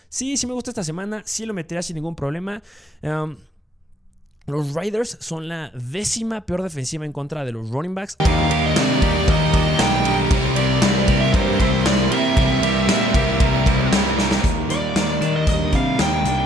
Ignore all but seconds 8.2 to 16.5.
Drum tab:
RD |x-x-x-x-x-x-x-x-|x-x-x-x-x-x-x-x-|x-x-x-x-x-x-x---|----------------|
HH |----------------|----------------|----------------|x-x-x-x-x-x-x-x-|
SD |----o-------o---|----o-------o---|----o-------o-oo|----o-------o---|
BD |o-----o-o-o-----|o-----o-o-o-----|o-----o-o-o-----|o-------o-o-----|